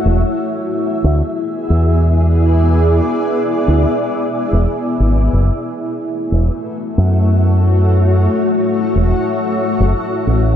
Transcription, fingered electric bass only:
X:1
M:4/4
L:1/16
Q:"Swing 16ths" 1/4=91
K:Emix
V:1 name="Fingered electric bass" clef=bass
E,,, z4 z D,, z3 E,,6- | E,,2 z4 D,, z4 E,,, z2 G,,,2 | F,,, z4 z E,,, z3 F,,6- | F,,2 z4 E,,, z4 F,,, z2 A,,,2 |]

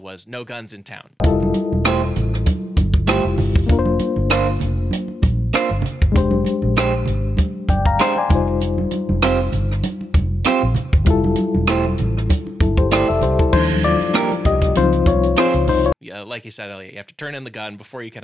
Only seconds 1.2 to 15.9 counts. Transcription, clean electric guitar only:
X:1
M:4/4
L:1/8
Q:"Swing 16ths" 1/4=98
K:F
V:1 name="Clean electric guitar"
z2 [A,EGc] z3 [A,EGc] z | z2 [B,DFc] z3 [B,DFc] z | z2 [_A,DGc] z3 [A,DGc] z | z2 [CFGc] z3 [CFGc] z |
z2 [A,EGc] z3 [A,EGc] z | z2 [B,DGB] z3 [CF_Ac] z |]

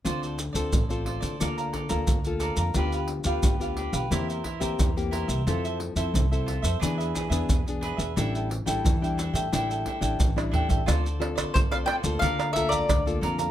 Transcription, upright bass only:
X:1
M:4/4
L:1/16
Q:1/4=89
K:Dm
V:1 name="Upright bass" clef=bass
D,,3 D,, A,,,3 D, D,,2 z D,, D,,3 F,, | D,,3 D,, D,,3 =B,,, E,,2 z E,, E,,3 C,, | F,,3 F,, C,,3 F,, E,,2 z E,, E,,3 E,, | A,,,3 A,,, E,,3 A,, A,,,2 z A,,, A,,,3 A,,, |
D,,4 D,,2 z D,, D,,4 D,,2 F,,2 |]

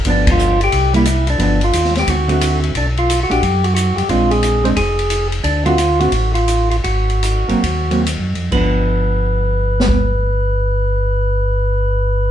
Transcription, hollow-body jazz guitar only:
X:1
M:4/4
L:1/8
Q:"Swing" 1/4=178
K:Gmix
V:1 name="Hollow-body jazz guitar"
[F,B,D]3 z2 [G,_B,E] z2 | [F,B,D] z4 [D,A,C^F]3 | z3 [A,D^F] z4 | [_A,CD]3 [A,CD] z4 |
z [D,A,C^F] z [D,A,CF] z4 | z3 [_G,_B,C] z [G,B,C] z2 | [F,B,D]8- | [F,B,D]8 |]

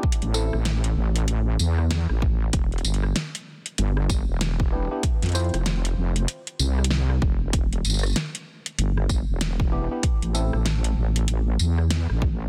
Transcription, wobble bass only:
X:1
M:4/4
L:1/16
Q:"Swing 16ths" 1/4=96
K:Ephr
V:1 name="Wobble bass" clef=bass
z A,,,2 A,,,3 A,,,4 E,,3 A,,,3 | E,,,2 G,,,2 z4 G,,,3 E,,,4 z | z F,,2 F,,,3 F,,,2 z2 C,,4 F,,,2 | E,,,2 G,,,2 z4 G,,,3 E,,,4 z |
z A,,,2 A,,,3 A,,,4 E,,3 A,,,3 |]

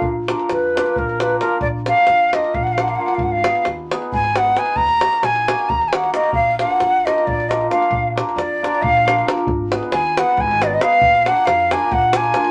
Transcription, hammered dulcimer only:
X:1
M:7/8
L:1/8
Q:1/4=134
K:none
V:1 name="Hammered dulcimer"
z [_B,DF_B] z [B,DFB] z [B,DFB] [B,DFB] | z [_B,DF_B] z [B,DFB] z [B,DFB] [B,DFB] | z [_C_E_A_c] z [CEAc] z [CEAc] [CEAc] | z [_B,_E_G_B] z [B,EGB] z [B,EGB] [B,EGB] |
z [_B,DF_B] z [B,DFB] z [B,DFB] [B,DFB] | z [_B,DF_B] z [B,DFB] z [B,DFB] [B,DFB] | z [_C_E_A_c] z [CEAc] z [CEAc] [CEAc] | z [_B,DF_B] z [B,DFB] z [B,DFB] [B,DFB] |]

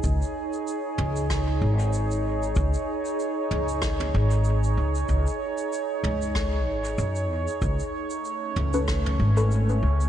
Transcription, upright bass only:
X:1
M:4/4
L:1/8
Q:"Swing 16ths" 1/4=95
K:Alyd
V:1 name="Upright bass" clef=bass
C,, z2 C,,2 G,,,3 | C,, z2 C,,2 G,,,2 C,, | C,, z2 C,,2 G,,, F,, E,, | C,, z2 C,,2 G,,,2 C,, |]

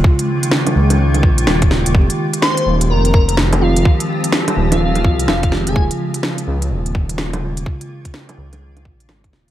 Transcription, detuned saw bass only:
X:1
M:4/4
L:1/16
Q:"Swing 16ths" 1/4=126
K:Ebmix
V:1 name="Detuned saw bass" clef=bass
z6 D,,4 B,,,2 E,,,3 E,,, | F,,, z4 z E,,,2 F,,,8 | z6 E,,,4 C,,2 F,,,3 F,,, | E,,, z4 z D,,2 E,,,8 |
z6 D,,4 B,,,2 A,,,2 E,,, z |]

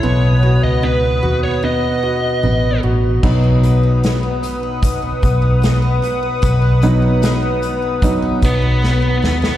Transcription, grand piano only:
X:1
M:4/4
L:1/8
Q:1/4=75
K:Bmix
V:1 name="Grand piano"
B, F B, F B, F B, F | [F,B,D] z6 z | z [F,B,D]3 [F,B,D] z3 |]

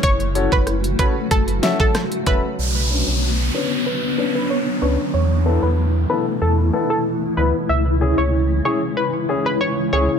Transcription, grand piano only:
X:1
M:4/4
L:1/8
Q:1/4=94
K:Bdor
V:1 name="Grand piano"
z [CFAc] z [CFAc] z [CFAe] z [CFAe] | z [CDB] z [CDB] z [CDB] z [CDB] | z [B,EA] z [B,EA] z [B,EA] z [B,EB] | z [CEG] z [CEG] z [CEG] z [CEG] |]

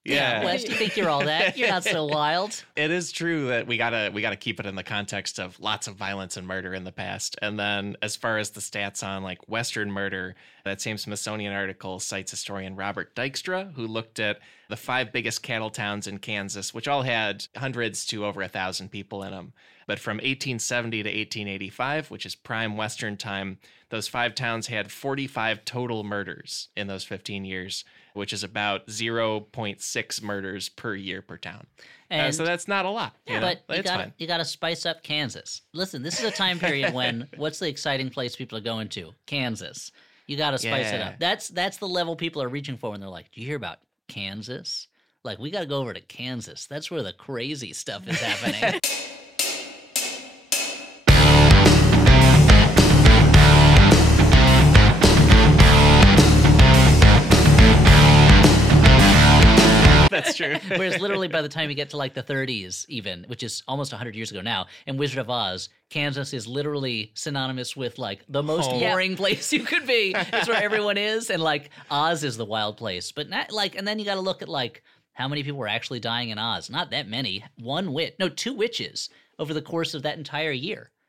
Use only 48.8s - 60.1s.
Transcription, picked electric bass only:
X:1
M:4/4
L:1/16
Q:1/4=106
K:Cmix
V:1 name="Picked electric bass" clef=bass
z16 | D,,,3 G,,, D,,,2 D,,, C,,2 D,,, ^G,,, z D,,, D,,, A,,, D,,, | D,,,3 G,,, D,,,2 D,,, C,,2 D,,, ^G,,, z D,,, D,,, A,,, D,,, | D,,,3 G,,, D,,,2 D,,, C,,2 D,,, ^G,,, z D,,, D,,, A,,, D,,, |
D,,,3 G,,, D,,,2 D,,, C,, G,,, D,,,2 A,,,3 D,,,2 |]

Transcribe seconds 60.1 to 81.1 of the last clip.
That's true. Whereas literally by the time you get to like the 30s, even, which is almost 100 years ago now, in Wizard of Oz, Kansas is literally synonymous with like the most Home. boring place you could be. It's where everyone is, and like Oz is the wild place. But not like, and then you got to look at like how many people were actually dying in Oz. Not that many. One witch, no, two witches over the course of that entire year.